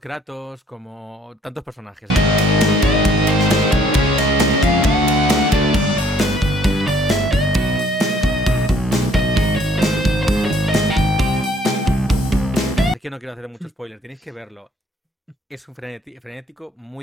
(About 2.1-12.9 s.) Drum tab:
CC |----------------|----------------|x---------------|----------------|
RD |x-x-x-x-x-x-x-x-|x-x-x-x-x-x-x-x-|----------------|----------------|
HH |----------------|----------------|--o-o-o-o-o-o-o-|o-o-o-o-o-o-o-o-|
SD |--o-o------oo---|--o-o-------o---|----o-------o---|----o-------o---|
BD |o-----o-o-----o-|o-----o-o-----o-|o-----o-o-----o-|o-----o-o-o---o-|

CC |----------------|----------------|
RD |----------------|----------------|
HH |o-o-o-o-o-o-o-o-|o-o-o-o-o-o-o-o-|
SD |----o-------o---|----o-------o---|
BD |o-----o-o-----o-|o-----o-o-o---o-|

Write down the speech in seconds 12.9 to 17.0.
Es que no quiero hacer mucho spoiler, tenéis que verlo. Es un frenético, muy